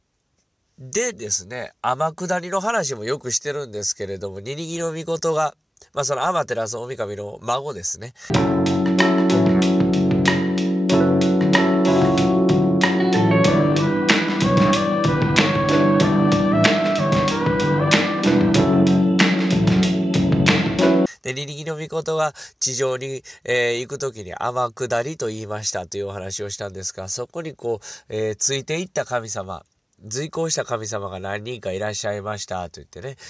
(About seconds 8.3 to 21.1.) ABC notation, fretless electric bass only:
X:1
M:4/4
L:1/16
Q:"Swing 16ths" 1/4=94
K:Glyd
V:1 name="Fretless electric bass" clef=bass
F,,,3 z3 A,,, F,, z2 F,,,3 z3 | F,,,2 z G,,, z2 F,,,2 z2 G,,,2 z2 A,,,2 | G,,,3 z3 B,,, G,, z2 G,,,6 | G,,,2 z A,,, z2 G,,,2 z2 G,,,2 z2 E,,,2 |
F,,,3 z3 A,,, F,, z2 F,,,3 z3 |]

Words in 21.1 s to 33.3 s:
で、ニリギの御事が地上に、えー行くときに天下りと言いましたというお話をしたんですが、そこにこう、えーついていった神様、随行した神様が何人かいらっしゃいましたと言ってね。